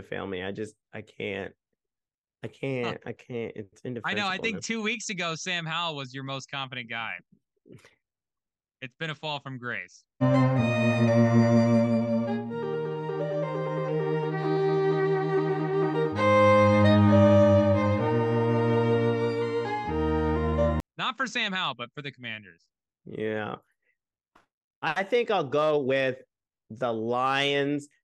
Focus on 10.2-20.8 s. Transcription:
Already playing: cello C3, viola C4, violin D5
10.34 violin C5 C6
10.58 cello A#2, viola A#3, violin D#5 D#6
11.07 viola A#3, violin D5 D6
12.27 violin G#4
12.51 cello D#3, violin A#4 A#5, viola A#4
12.62 viola G4, violin G5
12.73 viola A#4, violin A#5
12.85 viola G4, violin G5
12.97 viola A#4, violin A#5
13.09 viola G4, violin G5
13.20 viola A#4, violin D5 A#5
13.30 viola G4, violin G5
13.43 viola A#4, violin C5 A#5
13.54 viola G4, violin G5
13.65 viola A#4, violin A#5
13.77 viola G4, violin G5
13.88 viola A#4, violin A#4 A#5
14.00 viola G4, violin G5
14.12 viola A#4, violin A#5
14.23 viola G4, violin G5
14.34 violin G4 A#5, viola G4
14.45 viola D#4, violin G5
14.57 viola G4, violin A#5
14.68 viola D#4, violin G5
14.79 viola G4, violin A#5
14.91 viola D#4, violin G5
15.02 viola G4, violin A#5
15.14 viola D#4, violin G5
15.25 viola G4, violin A#5
15.37 viola D#4, violin G5
15.49 viola G4, violin A#5
15.59 viola D#4, violin G5
15.70 viola G4, violin A#5
15.82 viola D#4, violin G5
15.93 viola G4, violin A#4 A#5
16.05 viola D#4, violin G5
16.16 cello G#2, viola D#4, violin C5 G#5
16.85 violin D#5
17.08 violin D5
17.77 violin C5
18.00 cello A#2, viola D#4, violin A#4 G5
18.48 violin A#5
18.95 viola D4
19.18 violin D6
19.41 violin C6
19.65 violin G#4
19.89 cello D#2, viola D#4, violin A#4 G5
20.34 viola F4, violin A#5
20.58 violin D5

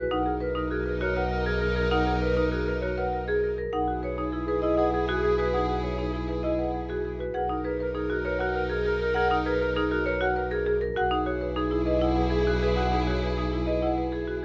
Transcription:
Already playing: marimba F#4, vibraphone B4
0.10 double bass B1, violin section D#4 A#4, marimba D#4, clarinet A#4, vibraphone F#5
0.26 marimba G#4, clarinet A#4
0.40 clarinet A#4, marimba B4, vibraphone B4
0.55 marimba D#4, clarinet A#4
0.71 marimba F#4, vibraphone G#4, clarinet A#4
0.86 clarinet A#4, marimba B4
1.01 marimba F#4, clarinet A#4, vibraphone C#5
1.16 clarinet A#4, marimba B4, vibraphone F#5
1.31 marimba A#4, clarinet A#4
1.46 vibraphone G#4, marimba G#4, clarinet A#4
1.61 clarinet A#4, marimba A#4
1.76 marimba G#4, clarinet A#4, vibraphone A#4
1.91 marimba D#4, clarinet A#4, vibraphone F#5
2.06 marimba G#4, clarinet A#4
2.21 clarinet A#4, marimba B4, vibraphone B4
2.37 marimba D#4, clarinet A#4
2.52 marimba F#4, vibraphone G#4, clarinet A#4
2.66 clarinet A#4, marimba B4
2.81 marimba F#4, clarinet A#4, vibraphone C#5
2.98 clarinet A#4, marimba B4, vibraphone F#5
3.13 marimba A#4, clarinet A#4
3.28 vibraphone G#4, marimba G#4, clarinet A#4
3.43 clarinet A#4, marimba A#4
3.58 marimba G#4, vibraphone A#4
3.73 double bass B1, marimba D#4, violin section E4 G#4, clarinet G#4, vibraphone F#5
3.88 marimba F#4, clarinet G#4
4.03 clarinet G#4, marimba B4, vibraphone C#5
4.17 marimba D#4, clarinet G#4
4.32 marimba E4, vibraphone G#4, clarinet G#4
4.47 clarinet G#4, marimba B4
4.62 marimba E4, clarinet G#4, vibraphone D#5
4.77 clarinet G#4, marimba B4, vibraphone F#5
4.92 clarinet G#4, marimba G#4
5.07 marimba F#4, clarinet G#4, vibraphone G#4
5.22 clarinet G#4, marimba G#4
5.38 marimba F#4, clarinet G#4, vibraphone B4
5.53 marimba D#4, clarinet G#4, vibraphone F#5
5.69 marimba F#4, clarinet G#4
5.83 clarinet G#4, marimba B4, vibraphone C#5
5.99 marimba D#4, clarinet G#4
6.13 marimba E4, vibraphone G#4, clarinet G#4
6.29 clarinet G#4, marimba B4
6.43 marimba E4, clarinet G#4, vibraphone D#5
6.58 clarinet G#4, marimba B4, vibraphone F#5
6.73 clarinet G#4, marimba G#4
6.89 marimba F#4, vibraphone G#4, clarinet G#4
7.05 marimba G#4, clarinet G#4
7.19 marimba F#4, vibraphone B4
7.34 double bass B1, violin section D#4 A#4, marimba G#4, clarinet A#4, vibraphone F#5
7.49 marimba D#4, clarinet A#4
7.64 marimba G#4, clarinet A#4, vibraphone B4
7.80 clarinet A#4, marimba B4
7.94 marimba D#4, vibraphone G#4, clarinet A#4
8.10 marimba F#4, clarinet A#4
8.25 clarinet A#4, marimba B4, vibraphone C#5
8.39 marimba F#4, clarinet A#4, vibraphone F#5
8.55 clarinet A#4, marimba B4
8.70 vibraphone G#4, clarinet A#4, marimba A#4
8.86 marimba G#4, clarinet A#4
8.99 vibraphone A#4, marimba A#4, clarinet A#4
9.14 marimba G#4, clarinet A#4, vibraphone F#5
9.30 marimba D#4, clarinet A#4
9.46 marimba G#4, clarinet A#4, vibraphone B4
9.61 clarinet A#4, marimba B4
9.75 marimba D#4, vibraphone G#4, clarinet A#4
9.91 marimba F#4, clarinet A#4
10.06 clarinet A#4, marimba B4, vibraphone C#5
10.21 marimba F#4, clarinet A#4, vibraphone F#5
10.36 clarinet A#4, marimba B4
10.51 vibraphone G#4, marimba A#4, clarinet A#4
10.66 marimba G#4, clarinet A#4
10.81 vibraphone A#4, marimba A#4
10.96 double bass B1, violin section E4 G#4, marimba F#4, clarinet G#4, vibraphone F#5
11.11 marimba D#4, clarinet G#4
11.26 marimba F#4, clarinet G#4, vibraphone C#5
11.41 clarinet G#4, marimba B4
11.56 marimba D#4, vibraphone G#4, clarinet G#4
11.71 marimba E4, clarinet G#4
11.86 clarinet G#4, marimba B4, vibraphone D#5
12.01 marimba E4, clarinet G#4, vibraphone F#5
12.16 clarinet G#4, marimba B4
12.30 vibraphone G#4, clarinet G#4, marimba G#4
12.46 marimba F#4, clarinet G#4
12.61 clarinet G#4, marimba G#4, vibraphone B4
12.76 marimba F#4, clarinet G#4, vibraphone F#5
12.92 marimba D#4, clarinet G#4
13.07 marimba F#4, clarinet G#4, vibraphone C#5
13.22 clarinet G#4, marimba B4
13.37 marimba D#4, vibraphone G#4, clarinet G#4
13.53 marimba E4, clarinet G#4
13.66 clarinet G#4, marimba B4, vibraphone D#5
13.82 marimba E4, clarinet G#4, vibraphone F#5
13.98 clarinet G#4, marimba B4
14.12 vibraphone G#4, clarinet G#4, marimba G#4
14.28 marimba F#4, clarinet G#4

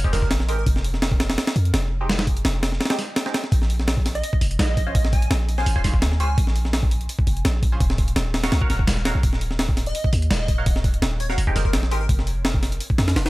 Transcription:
0.04 synth stab G#3 C4 D#4 G4, kick
0.13 808-style bass F1, synth stab G#3 C4 D#4 G4, digital synth lead A#4, snare, open hi-hat
0.22 digital synth lead A#4, kick
0.31 808-style bass A#1, snare, open hi-hat
0.40 snare
0.49 808-style bass G#1, synth stab G#3 C4 D#4 G4, digital synth lead A#4, open hi-hat
0.58 digital synth lead A#4
0.66 808-style bass F1, kick, open hi-hat
0.76 snare
0.84 open hi-hat
0.94 snare
1.02 snare, open hi-hat
1.12 kick
1.20 snare, open hi-hat
1.30 snare, open hi-hat
1.38 snare, open hi-hat
1.47 snare, open hi-hat
1.56 808-style bass F2, open hi-hat
1.65 closed hi-hat
1.74 808-style bass F1, snare, open hi-hat
2.01 synth stab G#3 C4 D#4 G4
2.09 snare, open hi-hat
2.19 snare, open hi-hat
2.27 kick, open hi-hat
2.37 closed hi-hat
2.45 808-style bass F1, snare, open hi-hat
2.63 snare, open hi-hat
2.72 snare
2.81 snare, open hi-hat
2.85 snare, open hi-hat
2.90 synth stab G#3 C4 D#4 G4, snare, open hi-hat
2.99 snare, open hi-hat
3.16 snare, open hi-hat
3.26 synth stab G#3 C4 D#4 G4, snare
3.34 snare, open hi-hat
3.44 snare
3.52 808-style bass A#1, kick, open hi-hat
3.62 snare
3.70 open hi-hat
3.80 snare
3.88 snare, open hi-hat
3.97 kick
4.06 snare, open hi-hat
4.15 digital synth lead D#5, closed hi-hat
4.24 open hi-hat
4.33 kick
4.41 808-style bass F1, open hi-hat
4.51 closed hi-hat
4.59 808-style bass A#1, digital synth lead D#5, snare, open hi-hat
4.77 kick, open hi-hat
4.87 synth stab C#4 F4 G#4 C5
4.95 kick, open hi-hat
5.05 snare
5.13 digital synth lead G#5, kick, open hi-hat
5.22 closed hi-hat
5.31 808-style bass A#1, snare, open hi-hat
5.49 open hi-hat
5.58 synth stab C#4 F4 G#4 C5, digital synth lead G#5, snare
5.66 808-style bass G#1, open hi-hat
5.76 synth stab C#4 F4 G#4 C5, kick
5.84 808-style bass A#1, synth stab C#4 F4 G#4 C5, snare, open hi-hat
5.94 kick
6.02 808-style bass D#2, snare, open hi-hat
6.12 snare
6.20 808-style bass C#2, synth stab C#4 F4 G#4 C5, digital synth lead G#5, open hi-hat
6.38 808-style bass A#1, kick, open hi-hat
6.47 snare
6.56 open hi-hat
6.65 snare
6.73 snare, open hi-hat
6.83 kick
6.91 open hi-hat
7.01 closed hi-hat
7.09 open hi-hat
7.19 kick
7.27 808-style bass F1, open hi-hat
7.37 closed hi-hat
7.45 808-style bass A#1, snare, open hi-hat
7.63 kick, open hi-hat
7.72 synth stab C#4 F4 G#4 C5
7.80 808-style bass D#1, kick, open hi-hat
7.90 snare
7.98 kick, open hi-hat
8.08 closed hi-hat
8.16 808-style bass D#1, snare, open hi-hat
8.34 snare, open hi-hat
8.44 synth stab F#4 A#4 C#5 F5, snare, open hi-hat
8.52 808-style bass C#2, snare, open hi-hat
8.61 synth stab F#4 A#4 C#5 F5, kick
8.70 808-style bass D#1, synth stab F#4 A#4 C#5 F5, snare, open hi-hat
8.79 kick
8.87 808-style bass D#1, snare, open hi-hat
8.97 snare
9.05 synth stab F#4 A#4 C#5 F5, snare, open hi-hat
9.15 808-style bass A#1
9.23 808-style bass D#1, kick, open hi-hat
9.33 snare
9.41 open hi-hat
9.51 snare
9.59 snare, open hi-hat
9.69 kick
9.77 snare, open hi-hat
9.86 digital synth lead D#5, closed hi-hat
9.95 open hi-hat
10.04 kick
10.13 808-style bass D#2, open hi-hat
10.22 closed hi-hat
10.31 808-style bass D#1, digital synth lead D#5, snare, open hi-hat
10.48 kick, open hi-hat
10.58 synth stab F#4 A#4 C#5 F5
10.66 kick, open hi-hat
10.76 snare
10.84 kick, open hi-hat
10.94 closed hi-hat
11.02 808-style bass D#1, snare, open hi-hat
11.20 digital synth lead C#5, open hi-hat
11.29 synth stab F#4 A#4 C#5 F5, digital synth lead C#5, snare
11.38 808-style bass F1, open hi-hat
11.47 synth stab G#3 C4 D#4 G4, kick
11.56 808-style bass F1, synth stab G#3 C4 D#4 G4, digital synth lead A#4, snare, open hi-hat
11.65 digital synth lead A#4, kick
11.73 808-style bass A#1, snare, open hi-hat
11.83 snare
11.91 808-style bass G#1, synth stab G#3 C4 D#4 G4, digital synth lead A#4, open hi-hat
12.01 digital synth lead A#4
12.09 808-style bass F1, kick, open hi-hat
12.19 snare
12.27 open hi-hat
12.45 snare, open hi-hat
12.54 kick
12.63 snare, open hi-hat
12.72 closed hi-hat
12.80 open hi-hat
12.90 kick
12.98 808-style bass F2, snare, open hi-hat
13.08 snare, open hi-hat
13.16 808-style bass F1, snare, open hi-hat
13.26 snare, open hi-hat

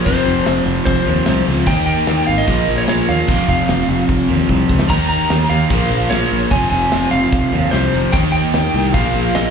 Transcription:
0.05 fingered electric bass F1, overdriven electric guitar F2 C3 F3, lead electric guitar C5, kick, crash
0.26 fingered electric bass F1
0.46 fingered electric bass F1, snare, crash
0.66 fingered electric bass F1
0.85 fingered electric bass F1, lead electric guitar C5, kick, crash
1.06 fingered electric bass D#2, overdriven electric guitar F2 C3 F3
1.26 fingered electric bass C2, overdriven electric guitar F2 C3, snare, crash
1.30 overdriven electric guitar F3
1.47 fingered electric bass C#2, distorted electric guitar F2 C3 F3
1.66 fingered electric bass D#2, overdriven electric guitar D#3 A#3 D#4, lead electric guitar G5, kick, crash
1.86 lead electric guitar G5
2.07 fingered electric bass D#2, snare, crash
2.27 fingered electric bass G#1, lead electric guitar F5
2.38 lead electric guitar D#5, snare
2.47 fingered electric bass A#1, overdriven electric guitar A#2 F3 A#3, kick, crash
2.69 fingered electric bass A#1
2.78 lead electric guitar C#5
2.88 fingered electric bass A#1, lead electric guitar C#5, snare, crash
3.09 fingered electric bass D#2, lead electric guitar F5
3.28 fingered electric bass F1, overdriven electric guitar F2 C3, kick, crash
3.32 overdriven electric guitar F3
3.49 fingered electric bass F1, lead electric guitar F5, kick
3.69 fingered electric bass F1, snare, crash
3.88 fingered electric bass F1
3.99 snare
4.09 fingered electric bass F1, kick, crash
4.28 fingered electric bass D#2, overdriven electric guitar F2 C3 F3
4.48 fingered electric bass C2, overdriven electric guitar F2 C3 F3, kick
4.69 fingered electric bass C#2, distorted electric guitar F2 C3 F3, kick
4.79 snare
4.89 fingered electric bass D#2, overdriven electric guitar D#3 A#3, lead electric guitar A#5, kick, crash
4.93 overdriven electric guitar D#4
5.09 lead electric guitar A#5
5.30 fingered electric bass D#2, snare, crash
5.40 snare
5.50 fingered electric bass D#2, lead electric guitar F5
5.70 fingered electric bass A#1, overdriven electric guitar A#2 F3, kick, crash
5.74 overdriven electric guitar A#3
5.91 fingered electric bass A#1
6.10 fingered electric bass A#1, lead electric guitar C#5, snare, crash
6.32 fingered electric bass A#1
6.50 fingered electric bass F1, overdriven electric guitar F2 C3, lead electric guitar G#5, kick, crash
6.55 overdriven electric guitar F3
6.70 fingered electric bass F1, lead electric guitar G#5
6.92 fingered electric bass F1, snare, crash
7.11 fingered electric bass F1, lead electric guitar F5
7.22 snare
7.32 fingered electric bass F1, kick, crash
7.52 fingered electric bass D#2, overdriven electric guitar C3 F3
7.56 overdriven electric guitar F2
7.71 fingered electric bass C2, overdriven electric guitar F2 C3, lead electric guitar C5, snare, crash
7.76 overdriven electric guitar F3
7.93 fingered electric bass F1, distorted electric guitar F2 C3 F3
8.12 fingered electric bass D#2, overdriven electric guitar D#3 A#3, lead electric guitar G5, kick, crash
8.17 overdriven electric guitar D#4
8.32 lead electric guitar G5
8.54 fingered electric bass D#2, snare, crash
8.65 snare
8.74 fingered electric bass C2
8.85 snare
8.93 fingered electric bass A#1, overdriven electric guitar A#2 F3 A#3, lead electric guitar F5, kick, crash
9.15 fingered electric bass A#1
9.35 fingered electric bass A#1, lead electric guitar D#5, snare, crash

